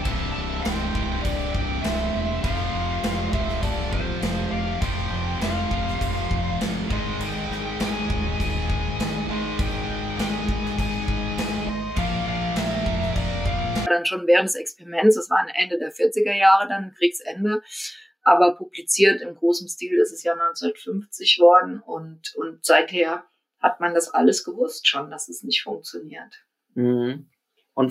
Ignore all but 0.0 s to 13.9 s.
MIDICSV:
0, 0, Header, 1, 6, 480
1, 0, Start_track
1, 0, Tempo, 595238
1, 45, Time_signature, 4, 2, 24, 8
1, 11178, End_track
2, 0, Start_track
2, 0, Title_t, "Lead electric guitar"
2, 0, Program_c, 0, 29
2, 25, Note_on_c, 0, 81, 108
2, 248, Note_off_c, 0, 81, 0
2, 258, Note_on_c, 0, 81, 103
2, 493, Note_off_c, 0, 81, 0
2, 496, Note_on_c, 0, 79, 92
2, 979, Note_on_c, 0, 74, 97
2, 1006, Note_off_c, 0, 79, 0
2, 1230, Note_on_c, 0, 79, 96
2, 1240, Note_off_c, 0, 74, 0
2, 1466, Note_on_c, 0, 76, 93
2, 1486, Note_off_c, 0, 79, 0
2, 1925, Note_off_c, 0, 76, 0
2, 1950, Note_on_c, 0, 77, 98
2, 2647, Note_off_c, 0, 77, 0
2, 2674, Note_on_c, 0, 76, 90
2, 2904, Note_off_c, 0, 76, 0
2, 2913, Note_on_c, 0, 74, 95
2, 3148, Note_on_c, 0, 72, 91
2, 3168, Note_off_c, 0, 74, 0
2, 3635, Note_on_c, 0, 77, 86
2, 3654, Note_off_c, 0, 72, 0
2, 3865, Note_off_c, 0, 77, 0
2, 3878, Note_on_c, 0, 79, 101
2, 4370, Note_on_c, 0, 77, 79
2, 4379, Note_off_c, 0, 79, 0
2, 5299, Note_off_c, 0, 77, 0
2, 5586, Note_on_c, 0, 75, 79
2, 5821, Note_on_c, 0, 79, 105
2, 5827, Note_off_c, 0, 75, 0
2, 6265, Note_off_c, 0, 79, 0
2, 6302, Note_on_c, 0, 80, 98
2, 6772, Note_off_c, 0, 80, 0
2, 6782, Note_on_c, 0, 80, 102
2, 7501, Note_on_c, 0, 75, 92
2, 7520, Note_off_c, 0, 80, 0
2, 7721, Note_off_c, 0, 75, 0
2, 7739, Note_on_c, 0, 79, 107
2, 8229, Note_off_c, 0, 79, 0
2, 8232, Note_on_c, 0, 80, 98
2, 8687, Note_off_c, 0, 80, 0
2, 8696, Note_on_c, 0, 80, 104
2, 9411, Note_on_c, 0, 75, 86
2, 9436, Note_off_c, 0, 80, 0
2, 9644, Note_off_c, 0, 75, 0
2, 9647, Note_on_c, 0, 77, 99
2, 9883, Note_off_c, 0, 77, 0
2, 9893, Note_on_c, 0, 77, 93
2, 10115, Note_off_c, 0, 77, 0
2, 10135, Note_on_c, 0, 76, 85
2, 10580, Note_off_c, 0, 76, 0
2, 10606, Note_on_c, 0, 74, 92
2, 10831, Note_off_c, 0, 74, 0
2, 10858, Note_on_c, 0, 77, 93
2, 11178, Note_off_c, 0, 77, 0
2, 11178, End_track
3, 0, Start_track
3, 0, Title_t, "Lead electric guitar"
3, 0, Program_c, 1, 29
3, 38, Note_on_c, 1, 76, 90
3, 263, Note_off_c, 1, 76, 0
3, 272, Note_on_c, 1, 76, 80
3, 502, Note_off_c, 1, 76, 0
3, 515, Note_on_c, 1, 72, 81
3, 968, Note_off_c, 1, 72, 0
3, 1003, Note_on_c, 1, 67, 84
3, 1228, Note_off_c, 1, 67, 0
3, 1236, Note_on_c, 1, 74, 81
3, 1464, Note_off_c, 1, 74, 0
3, 1487, Note_on_c, 1, 72, 85
3, 1935, Note_off_c, 1, 72, 0
3, 1964, Note_on_c, 1, 72, 88
3, 2654, Note_off_c, 1, 72, 0
3, 2681, Note_on_c, 1, 72, 77
3, 2908, Note_off_c, 1, 72, 0
3, 2930, Note_on_c, 1, 69, 79
3, 3153, Note_off_c, 1, 69, 0
3, 3166, Note_on_c, 1, 65, 75
3, 3616, Note_off_c, 1, 65, 0
3, 3636, Note_on_c, 1, 74, 74
3, 3866, Note_off_c, 1, 74, 0
3, 3887, Note_on_c, 1, 72, 81
3, 4337, Note_off_c, 1, 72, 0
3, 4365, Note_on_c, 1, 72, 69
3, 5297, Note_off_c, 1, 72, 0
3, 5585, Note_on_c, 1, 72, 76
3, 5802, Note_off_c, 1, 72, 0
3, 5827, Note_on_c, 1, 75, 95
3, 6268, Note_off_c, 1, 75, 0
3, 6314, Note_on_c, 1, 75, 88
3, 6752, Note_off_c, 1, 75, 0
3, 6778, Note_on_c, 1, 75, 91
3, 7464, Note_off_c, 1, 75, 0
3, 7505, Note_on_c, 1, 72, 76
3, 7723, Note_off_c, 1, 72, 0
3, 7756, Note_on_c, 1, 75, 89
3, 8193, Note_off_c, 1, 75, 0
3, 8225, Note_on_c, 1, 75, 89
3, 8667, Note_off_c, 1, 75, 0
3, 8711, Note_on_c, 1, 75, 88
3, 9389, Note_off_c, 1, 75, 0
3, 9421, Note_on_c, 1, 72, 77
3, 9640, Note_off_c, 1, 72, 0
3, 9668, Note_on_c, 1, 74, 90
3, 9884, Note_off_c, 1, 74, 0
3, 9904, Note_on_c, 1, 74, 74
3, 10121, Note_off_c, 1, 74, 0
3, 10148, Note_on_c, 1, 70, 81
3, 10587, Note_off_c, 1, 70, 0
3, 10616, Note_on_c, 1, 70, 81
3, 10836, Note_off_c, 1, 70, 0
3, 10846, Note_on_c, 1, 74, 82
3, 11178, Note_off_c, 1, 74, 0
3, 11178, End_track
4, 0, Start_track
4, 0, Title_t, "Distorted electric guitar"
4, 0, Program_c, 2, 30
4, 38, Note_on_c, 2, 36, 89
4, 52, Note_on_c, 2, 43, 101
4, 60, Note_on_c, 2, 48, 94
4, 748, Note_off_c, 2, 36, 0
4, 753, Note_off_c, 2, 48, 0
4, 755, Note_off_c, 2, 43, 0
4, 763, Note_on_c, 2, 48, 86
4, 776, Note_on_c, 2, 43, 73
4, 786, Note_on_c, 2, 36, 73
4, 1951, Note_off_c, 2, 48, 0
4, 1958, Note_off_c, 2, 43, 0
4, 1959, Note_off_c, 2, 36, 0
4, 1962, Note_on_c, 2, 41, 83
4, 1975, Note_on_c, 2, 48, 98
4, 1984, Note_on_c, 2, 53, 104
4, 2678, Note_off_c, 2, 48, 0
4, 2679, Note_off_c, 2, 53, 0
4, 2682, Note_on_c, 2, 53, 77
4, 2695, Note_on_c, 2, 48, 73
4, 2699, Note_off_c, 2, 41, 0
4, 3872, Note_off_c, 2, 53, 0
4, 3879, Note_off_c, 2, 48, 0
4, 3882, Note_on_c, 2, 41, 86
4, 3895, Note_on_c, 2, 48, 104
4, 3901, Note_on_c, 2, 53, 96
4, 4592, Note_off_c, 2, 53, 0
4, 4593, Note_off_c, 2, 41, 0
4, 4599, Note_off_c, 2, 48, 0
4, 4602, Note_on_c, 2, 53, 77
4, 4612, Note_on_c, 2, 48, 81
4, 4621, Note_on_c, 2, 41, 74
4, 5551, Note_off_c, 2, 41, 0
4, 5553, Note_off_c, 2, 53, 0
4, 5554, Note_on_c, 2, 44, 87
4, 5558, Note_off_c, 2, 48, 0
4, 5566, Note_on_c, 2, 51, 89
4, 5577, Note_on_c, 2, 56, 97
4, 6275, Note_off_c, 2, 51, 0
4, 6276, Note_off_c, 2, 44, 0
4, 6279, Note_on_c, 2, 44, 79
4, 6288, Note_on_c, 2, 51, 85
4, 6295, Note_off_c, 2, 56, 0
4, 6298, Note_on_c, 2, 56, 93
4, 7472, Note_off_c, 2, 44, 0
4, 7477, Note_off_c, 2, 51, 0
4, 7482, Note_off_c, 2, 56, 0
4, 7490, Note_on_c, 2, 44, 92
4, 7501, Note_on_c, 2, 51, 91
4, 7514, Note_on_c, 2, 56, 96
4, 8193, Note_off_c, 2, 44, 0
4, 8203, Note_off_c, 2, 51, 0
4, 8203, Note_on_c, 2, 44, 81
4, 8209, Note_off_c, 2, 56, 0
4, 8216, Note_on_c, 2, 51, 77
4, 8227, Note_on_c, 2, 56, 90
4, 9393, Note_off_c, 2, 44, 0
4, 9400, Note_off_c, 2, 51, 0
4, 9405, Note_off_c, 2, 56, 0
4, 9646, Note_on_c, 2, 46, 92
4, 9659, Note_on_c, 2, 53, 93
4, 9666, Note_on_c, 2, 58, 102
4, 10354, Note_off_c, 2, 46, 0
4, 10361, Note_off_c, 2, 53, 0
4, 10364, Note_off_c, 2, 58, 0
4, 10373, Note_on_c, 2, 58, 79
4, 10382, Note_on_c, 2, 53, 79
4, 10394, Note_on_c, 2, 46, 67
4, 11178, Note_off_c, 2, 46, 0
4, 11178, Note_off_c, 2, 53, 0
4, 11178, Note_off_c, 2, 58, 0
4, 11178, End_track
5, 0, Start_track
5, 0, Title_t, "Fingered electric bass"
5, 0, Program_c, 3, 33
5, 45, Note_on_c, 3, 24, 90
5, 238, Note_off_c, 3, 24, 0
5, 288, Note_on_c, 3, 24, 84
5, 480, Note_off_c, 3, 24, 0
5, 521, Note_on_c, 3, 24, 87
5, 716, Note_off_c, 3, 24, 0
5, 762, Note_on_c, 3, 24, 91
5, 957, Note_off_c, 3, 24, 0
5, 1008, Note_on_c, 3, 24, 91
5, 1201, Note_off_c, 3, 24, 0
5, 1244, Note_on_c, 3, 24, 86
5, 1438, Note_off_c, 3, 24, 0
5, 1484, Note_on_c, 3, 24, 90
5, 1678, Note_off_c, 3, 24, 0
5, 1730, Note_on_c, 3, 28, 91
5, 1922, Note_off_c, 3, 28, 0
5, 1966, Note_on_c, 3, 29, 100
5, 2160, Note_off_c, 3, 29, 0
5, 2203, Note_on_c, 3, 29, 86
5, 2398, Note_off_c, 3, 29, 0
5, 2445, Note_on_c, 3, 29, 86
5, 2639, Note_off_c, 3, 29, 0
5, 2686, Note_on_c, 3, 24, 95
5, 2880, Note_off_c, 3, 24, 0
5, 2925, Note_on_c, 3, 24, 89
5, 3313, Note_off_c, 3, 24, 0
5, 3397, Note_on_c, 3, 29, 92
5, 3595, Note_off_c, 3, 29, 0
5, 3633, Note_on_c, 3, 29, 88
5, 3833, Note_off_c, 3, 29, 0
5, 3884, Note_on_c, 3, 29, 91
5, 4080, Note_off_c, 3, 29, 0
5, 4114, Note_on_c, 3, 29, 86
5, 4314, Note_off_c, 3, 29, 0
5, 4352, Note_on_c, 3, 29, 89
5, 4553, Note_off_c, 3, 29, 0
5, 4604, Note_on_c, 3, 29, 92
5, 4800, Note_off_c, 3, 29, 0
5, 4847, Note_on_c, 3, 29, 96
5, 5042, Note_off_c, 3, 29, 0
5, 5086, Note_on_c, 3, 29, 92
5, 5281, Note_off_c, 3, 29, 0
5, 5330, Note_on_c, 3, 31, 89
5, 5524, Note_off_c, 3, 31, 0
5, 5569, Note_on_c, 3, 32, 93
5, 5763, Note_off_c, 3, 32, 0
5, 5800, Note_on_c, 3, 32, 93
5, 5998, Note_off_c, 3, 32, 0
5, 6042, Note_on_c, 3, 32, 84
5, 6240, Note_off_c, 3, 32, 0
5, 6290, Note_on_c, 3, 32, 88
5, 6484, Note_off_c, 3, 32, 0
5, 6529, Note_on_c, 3, 27, 96
5, 6724, Note_off_c, 3, 27, 0
5, 6771, Note_on_c, 3, 27, 92
5, 7158, Note_off_c, 3, 27, 0
5, 7245, Note_on_c, 3, 32, 93
5, 7442, Note_off_c, 3, 32, 0
5, 7483, Note_on_c, 3, 32, 88
5, 7681, Note_off_c, 3, 32, 0
5, 7732, Note_on_c, 3, 32, 94
5, 7926, Note_off_c, 3, 32, 0
5, 7972, Note_on_c, 3, 32, 83
5, 8166, Note_off_c, 3, 32, 0
5, 8210, Note_on_c, 3, 32, 86
5, 8405, Note_off_c, 3, 32, 0
5, 8452, Note_on_c, 3, 32, 93
5, 8646, Note_off_c, 3, 32, 0
5, 8697, Note_on_c, 3, 32, 92
5, 8888, Note_off_c, 3, 32, 0
5, 8935, Note_on_c, 3, 32, 91
5, 9127, Note_off_c, 3, 32, 0
5, 9164, Note_on_c, 3, 32, 89
5, 9361, Note_off_c, 3, 32, 0
5, 9408, Note_on_c, 3, 32, 92
5, 9603, Note_off_c, 3, 32, 0
5, 9648, Note_on_c, 3, 34, 97
5, 9843, Note_off_c, 3, 34, 0
5, 9887, Note_on_c, 3, 34, 85
5, 10082, Note_off_c, 3, 34, 0
5, 10123, Note_on_c, 3, 34, 86
5, 10320, Note_off_c, 3, 34, 0
5, 10372, Note_on_c, 3, 29, 93
5, 10565, Note_off_c, 3, 29, 0
5, 10608, Note_on_c, 3, 29, 98
5, 10994, Note_off_c, 3, 29, 0
5, 11081, Note_on_c, 3, 34, 87
5, 11178, Note_off_c, 3, 34, 0
5, 11178, End_track
6, 0, Start_track
6, 0, Title_t, "Drums"
6, 41, Note_on_c, 9, 49, 65
6, 43, Note_on_c, 9, 36, 112
6, 122, Note_off_c, 9, 49, 0
6, 124, Note_off_c, 9, 36, 0
6, 524, Note_on_c, 9, 49, 65
6, 531, Note_on_c, 9, 38, 119
6, 605, Note_off_c, 9, 49, 0
6, 611, Note_off_c, 9, 38, 0
6, 767, Note_on_c, 9, 36, 89
6, 847, Note_off_c, 9, 36, 0
6, 1006, Note_on_c, 9, 49, 63
6, 1007, Note_on_c, 9, 36, 83
6, 1087, Note_off_c, 9, 49, 0
6, 1088, Note_off_c, 9, 36, 0
6, 1247, Note_on_c, 9, 36, 83
6, 1327, Note_off_c, 9, 36, 0
6, 1485, Note_on_c, 9, 49, 66
6, 1492, Note_on_c, 9, 38, 113
6, 1566, Note_off_c, 9, 49, 0
6, 1572, Note_off_c, 9, 38, 0
6, 1968, Note_on_c, 9, 36, 116
6, 1970, Note_on_c, 9, 49, 65
6, 2049, Note_off_c, 9, 36, 0
6, 2050, Note_off_c, 9, 49, 0
6, 2447, Note_on_c, 9, 49, 61
6, 2453, Note_on_c, 9, 38, 117
6, 2527, Note_off_c, 9, 49, 0
6, 2534, Note_off_c, 9, 38, 0
6, 2687, Note_on_c, 9, 36, 96
6, 2768, Note_off_c, 9, 36, 0
6, 2811, Note_on_c, 9, 38, 34
6, 2892, Note_off_c, 9, 38, 0
6, 2926, Note_on_c, 9, 36, 87
6, 2927, Note_on_c, 9, 49, 57
6, 3007, Note_off_c, 9, 36, 0
6, 3008, Note_off_c, 9, 49, 0
6, 3166, Note_on_c, 9, 36, 85
6, 3247, Note_off_c, 9, 36, 0
6, 3406, Note_on_c, 9, 49, 60
6, 3412, Note_on_c, 9, 38, 107
6, 3486, Note_off_c, 9, 49, 0
6, 3493, Note_off_c, 9, 38, 0
6, 3886, Note_on_c, 9, 36, 114
6, 3887, Note_on_c, 9, 49, 64
6, 3967, Note_off_c, 9, 36, 0
6, 3967, Note_off_c, 9, 49, 0
6, 4365, Note_on_c, 9, 49, 61
6, 4372, Note_on_c, 9, 38, 110
6, 4446, Note_off_c, 9, 49, 0
6, 4452, Note_off_c, 9, 38, 0
6, 4606, Note_on_c, 9, 36, 90
6, 4687, Note_off_c, 9, 36, 0
6, 4739, Note_on_c, 9, 38, 34
6, 4819, Note_off_c, 9, 38, 0
6, 4848, Note_on_c, 9, 36, 86
6, 4853, Note_on_c, 9, 49, 63
6, 4929, Note_off_c, 9, 36, 0
6, 4933, Note_off_c, 9, 49, 0
6, 5088, Note_on_c, 9, 36, 88
6, 5168, Note_off_c, 9, 36, 0
6, 5329, Note_on_c, 9, 49, 64
6, 5335, Note_on_c, 9, 38, 109
6, 5410, Note_off_c, 9, 49, 0
6, 5416, Note_off_c, 9, 38, 0
6, 5568, Note_on_c, 9, 36, 110
6, 5649, Note_off_c, 9, 36, 0
6, 5810, Note_on_c, 9, 49, 63
6, 5891, Note_off_c, 9, 49, 0
6, 6061, Note_on_c, 9, 38, 34
6, 6142, Note_off_c, 9, 38, 0
6, 6289, Note_on_c, 9, 49, 60
6, 6296, Note_on_c, 9, 38, 112
6, 6370, Note_off_c, 9, 49, 0
6, 6376, Note_off_c, 9, 38, 0
6, 6532, Note_on_c, 9, 36, 95
6, 6613, Note_off_c, 9, 36, 0
6, 6774, Note_on_c, 9, 36, 87
6, 6782, Note_on_c, 9, 49, 57
6, 6855, Note_off_c, 9, 36, 0
6, 6862, Note_off_c, 9, 49, 0
6, 7013, Note_on_c, 9, 36, 88
6, 7094, Note_off_c, 9, 36, 0
6, 7256, Note_on_c, 9, 49, 60
6, 7263, Note_on_c, 9, 38, 112
6, 7337, Note_off_c, 9, 49, 0
6, 7343, Note_off_c, 9, 38, 0
6, 7735, Note_on_c, 9, 36, 121
6, 7737, Note_on_c, 9, 49, 60
6, 7815, Note_off_c, 9, 36, 0
6, 7817, Note_off_c, 9, 49, 0
6, 8219, Note_on_c, 9, 49, 62
6, 8225, Note_on_c, 9, 38, 112
6, 8299, Note_off_c, 9, 49, 0
6, 8306, Note_off_c, 9, 38, 0
6, 8456, Note_on_c, 9, 36, 93
6, 8537, Note_off_c, 9, 36, 0
6, 8590, Note_on_c, 9, 38, 33
6, 8671, Note_off_c, 9, 38, 0
6, 8697, Note_on_c, 9, 36, 85
6, 8701, Note_on_c, 9, 49, 64
6, 8778, Note_off_c, 9, 36, 0
6, 8782, Note_off_c, 9, 49, 0
6, 8936, Note_on_c, 9, 36, 85
6, 9017, Note_off_c, 9, 36, 0
6, 9178, Note_on_c, 9, 49, 68
6, 9184, Note_on_c, 9, 38, 115
6, 9258, Note_off_c, 9, 49, 0
6, 9265, Note_off_c, 9, 38, 0
6, 9648, Note_on_c, 9, 49, 64
6, 9653, Note_on_c, 9, 36, 116
6, 9728, Note_off_c, 9, 49, 0
6, 9733, Note_off_c, 9, 36, 0
6, 10128, Note_on_c, 9, 49, 64
6, 10134, Note_on_c, 9, 38, 118
6, 10208, Note_off_c, 9, 49, 0
6, 10215, Note_off_c, 9, 38, 0
6, 10372, Note_on_c, 9, 36, 88
6, 10452, Note_off_c, 9, 36, 0
6, 10502, Note_on_c, 9, 38, 35
6, 10583, Note_off_c, 9, 38, 0
6, 10610, Note_on_c, 9, 49, 60
6, 10611, Note_on_c, 9, 36, 88
6, 10690, Note_off_c, 9, 49, 0
6, 10692, Note_off_c, 9, 36, 0
6, 10851, Note_on_c, 9, 36, 90
6, 10931, Note_off_c, 9, 36, 0
6, 11090, Note_on_c, 9, 49, 59
6, 11096, Note_on_c, 9, 38, 113
6, 11170, Note_off_c, 9, 49, 0
6, 11177, Note_off_c, 9, 38, 0
6, 11178, End_track
0, 0, End_of_file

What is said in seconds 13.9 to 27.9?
dann schon während des Experiments, das war Ende der 40er Jahre dann Kriegsende, aber publiziert im großen Stil ist es ja 1950 worden und und seither hat man das alles gewusst schon, dass es nicht funktioniert. Mhm. Und